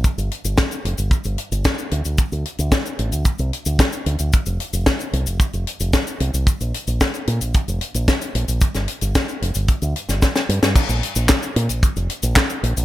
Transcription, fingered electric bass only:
\new Staff \with { instrumentName = "Fingered electric bass" } { \clef bass \time 4/4 \key bes \lydian \tempo 4 = 112 r16 g,,16 r16 g,,16 r8 f,,16 g,,16 r16 g,,16 r16 g,,16 r8 d,16 d,16 | r16 d,16 r16 d,16 r8 a,,16 d,16 r16 c,16 r16 d,16 r8 d,16 d,16 | r16 f,,16 r16 f,,16 r8 c,16 f,,16 r16 f,,16 r16 f,,16 r8 c,16 c,16 | r16 bes,,16 r16 bes,,16 r8 bes,16 bes,,16 r16 f,,16 r16 bes,,16 r8 bes,,16 bes,,16 |
r16 g,,16 r16 g,,16 r8 f,,16 g,,16 r16 d,16 r16 g,,16 r8 g,16 g,16 | r16 bes,,16 r16 bes,,16 r8 bes,16 bes,,16 r16 f,,16 r16 bes,,16 r8 bes,,16 bes,,16 | }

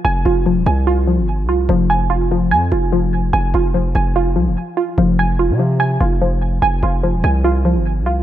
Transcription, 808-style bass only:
\new Staff \with { instrumentName = "808-style bass" } { \clef bass \time 4/4 \key f \minor \tempo 4 = 146 f,,8 f,,8. ees,,16 c,4~ c,16 g,,8~ g,,32 c,8~ c,32 | f,,2 f,8 f,,4. | f,,8 f,,4 f,,4 c,16 f,,16 r4 | f,,4~ f,,16 c4~ c16 f,,4. |
f,,8 f,,8. ees,,16 c,4~ c,16 g,,8~ g,,32 c,8~ c,32 | }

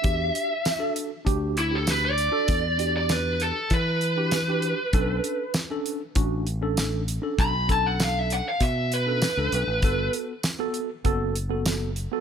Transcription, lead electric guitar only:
\new Staff \with { instrumentName = "Lead electric guitar" } { \time 4/4 \key b \minor \tempo 4 = 98 e''4. r4 e'16 a'16 b'16 d''8.~ | d''8. d''16 b'8 a'8 b'2~ | b'4 r2. | b''8 a''16 fis''16 eis''16 e''16 fis''16 eis''16 e''8 b'4.~ |
b'8 r2. r8 | }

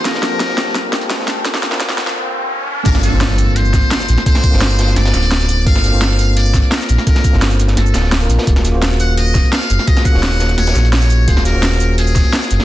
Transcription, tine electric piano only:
\new Staff \with { instrumentName = "Tine electric piano" } { \time 4/4 \key g \minor \tempo 4 = 171 <bes c' d' f' a'>8. <bes c' d' f' c''>2.~ <bes c' d' f' c''>16 | <bes c' d' f' a'>8. <bes c' d' f' c''>2.~ <bes c' d' f' c''>16 | <bes c' d' f' a'>8. <bes c' d' f' c''>2.~ <bes c' d' f' c''>16 | <bes c' d' f' a'>8. <bes c' d' f' c''>2.~ <bes c' d' f' c''>16 |
<bes c' d' f' a'>8. <bes c' d' f' c''>2.~ <bes c' d' f' c''>16 | <bes c' d' f' a'>8. <bes c' d' f' c''>2~ <bes c' d' f' c''>8 <bes c' d' f' bes'>8. | <bes des' f' ges' aes'>8. <bes des' f' ges' c''>2.~ <bes des' f' ges' c''>16 | <bes des' f' ges' aes'>8. <bes des' ees' ges' des''>2.~ <bes des' ees' ges' des''>16 |
<bes des' f' ges' aes'>8. <bes des' f' ges' c''>2.~ <bes des' f' ges' c''>16 | }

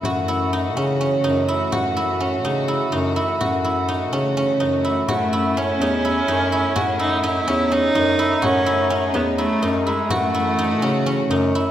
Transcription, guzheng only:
\new Staff \with { instrumentName = "Guzheng" } { \time 7/8 \key fis \dorian \tempo 4 = 125 fis'8 e'8 dis'8 cis'8 cis'8 dis'8 e'8 | fis'8 e'8 cis'8 dis'8 e'8 dis'8 e'8 | fis'8 e'8 dis'8 cis'8 cis'8 dis'8 e'8 | fis'8 e'8 cis'8 dis'8 e'8 dis'8 e'8 |
fis'8 e'8 dis'8 cis'8 cis'8 dis'8 e'8 | fis'8 e'8 cis'8 dis'8 e'8 dis'8 e'8 | fis'8 e'8 dis'8 cis'8 cis'8 dis'8 e'8 | }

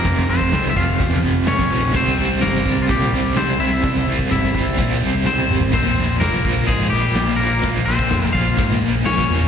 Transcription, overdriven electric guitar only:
\new Staff \with { instrumentName = "Overdriven electric guitar" } { \clef bass \time 4/4 \key c \phrygian \tempo 4 = 126 <f, c f>8 <f, c f>8 <f, c f>8 <f, c f>8 <f, c f>8 <f, c f>8 <f, c f>8 <f, c f>8 | <c g c'>8 <c g c'>8 <c g c'>8 <c g c'>8 <c g c'>8 <c g c'>8 <c g c'>8 <c g c'>8 | <c g c'>8 <c g c'>8 <c g c'>8 <c g c'>8 <c g c'>8 <c g c'>8 <c g c'>8 <c g c'>8 | <bes, f bes>8 <bes, f bes>8 <bes, f bes>8 <bes, f bes>8 <bes, f bes>8 <bes, f bes>8 <bes, f bes>8 <bes, f bes>8 |
<bes, f bes>8 <bes, f bes>8 <bes, f bes>8 <bes, f bes>8 <bes, f bes>8 <bes, f bes>8 <bes, f bes>8 <bes, f bes>8 | }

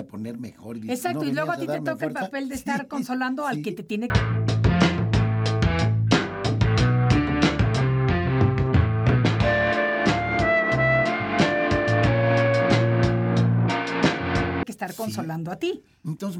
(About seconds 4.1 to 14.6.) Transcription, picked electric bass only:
\new Staff \with { instrumentName = "Picked electric bass" } { \clef bass \time 4/4 \key a \minor \tempo 4 = 91 a,,16 a,,16 a,,16 f,8 a,,16 a,,8. e,16 a,,8 g,,8 a,,16 a,,16 | b,,8 d,8. a,,16 c,8 f,16 c,8. a,,8 b,,16 a,,16 | d,,8 r8 d,,8 r8 c,8 r16 g,,8 r8 a,,16 | bes,,4 bes,4 bes,,8 r8. f,,8. | }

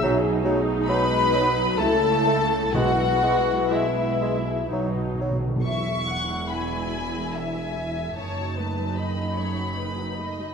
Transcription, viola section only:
\new Staff \with { instrumentName = "Viola section" } { \clef bass \time 3/4 \key e \major \tempo 4 = 70 << { dis'2 e'4 | e'2 dis'8. r16 | e'2. | dis'2. | } \\ { fis8 a8 gis8 fis8 a4 | gis2 fis8. r16 | e16 gis16 e16 gis16 e16 gis16 e16 gis16 e16 gis16 e16 gis16 | dis16 fis16 a16 fis16 dis16 fis16 a16 fis16 dis16 fis16 a16 fis16 | } >> }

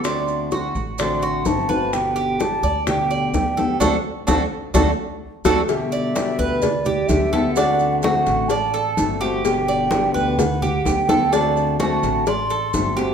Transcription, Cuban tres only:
\new Staff \with { instrumentName = "Cuban tres" } { \time 4/4 \key g \major \tempo 4 = 128 d'4 fis'4 d'8 fis'4 b'8~ | b'8 g'4 d''8 g'8 d''4 a'8 | <d' fis' a'>8 r8 <d' fis' a'>8 r8 <d' fis' a'>8 r4 <d' fis' a'>8 | r8 d''4 b'4 g'4 a'8 |
d'4 fis'4 d''8 a'4 g'8~ | g'8 d''4 b'4 g'4 a'8 | d'4 fis'4 d''8 a'4 g'8 | }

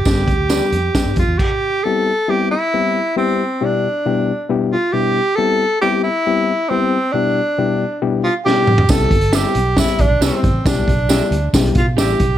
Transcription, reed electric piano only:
\new Staff \with { instrumentName = "Reed electric piano" } { \time 4/4 \key c \major \tempo 4 = 136 <g b d' g'>8 r8 <g b d' g'>8 r8 <g b d' g'>8 r4. | <g b c' e' g'>8 r8 <g b c' e' g'>8 r8 <g b c' e' g'>8 r8 <g b c' e' g'>8 r8 | <b, g b d' e' g'>8 r8 <b, g b d' e' g'>8 r8 <b, g b d' e' g'>8 r8 <b, g b d' e' g'>8 r8 | <g b c' e' g'>8 r8 <g b c' e' g'>8 r8 <g b c' e' g'>8 r8 <g b c' e' g'>8 r8 |
<b, g b d' e' g'>8 r8 <b, g b d' e' g'>8 r8 <b, g b d' e' g'>8 r8 <b, g b d' e' g'>8 r8 | <g b c' e' g'>8 r8 <g b c' e' g'>8 r8 <g b c' e' g'>8 r8 <g b c' e' g'>8 r8 | <g b d' e' g'>8 r8 <g b d' e' g'>8 r8 <g b d' e' g'>8 r8 <g b d' e' g'>8 r8 | }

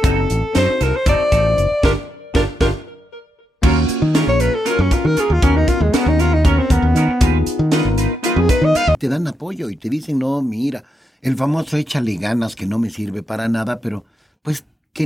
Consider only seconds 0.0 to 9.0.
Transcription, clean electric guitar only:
\new Staff \with { instrumentName = "Clean electric guitar" } { \time 7/8 \key g \minor \tempo 4 = 117 <fis c' ees' a'>8 r8 <fis c' ees' a'>8 <c' ees' a'>8 <fis c' ees' a'>8 <c' ees' a'>8 r8 | <d' f' g'>8 r8 <d' f' g'>8 <d' f' g'>8 r4. | \key ees \minor <ges des' f' bes'>8 r8 <ges des' f' bes'>8 <des' f' bes'>8 <ges des' f' bes'>8 <des' f' bes'>8 <ges des' f' bes'>8 | <ces' des' ges' bes'>8 r8 <ces' des' ges' bes'>8 <des' ges' bes'>8 <ces' des' ges' bes'>8 <des' ges' bes'>8 <ces' des' ges' bes'>8 |
<aes ees' f' ces''>8 r8 <aes ees' f' ces''>8 <ees' f' ces''>8 <aes ees' f' ces''>8 <ees' f' ces''>8 <aes ees' f' ces''>8 | }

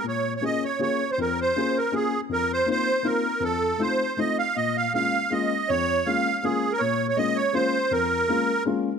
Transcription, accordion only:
\new Staff \with { instrumentName = "Accordion" } { \time 3/4 \key bes \minor \tempo 4 = 160 des''8. des''16 ees''8 des''8 des''8. c''16 | bes'8 c''4 bes'8 aes'8. r16 | bes'8 c''8 c''4 bes'4 | a'4 c''4 ees''8 f''8 |
ees''8 f''8 f''4 ees''4 | des''4 f''4 aes'8. bes'16 | des''8. des''16 ees''8 des''8 c''4 | bes'2 r4 | }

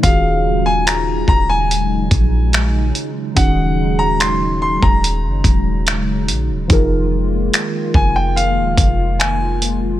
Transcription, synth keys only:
\new Staff \with { instrumentName = "Synth keys" } { \time 4/4 \key ees \major \tempo 4 = 72 <ees des' f' ges' aes'>1 | <ees des' ees' ges' aes'>1 | <f ees' f' aes' bes'>1 | }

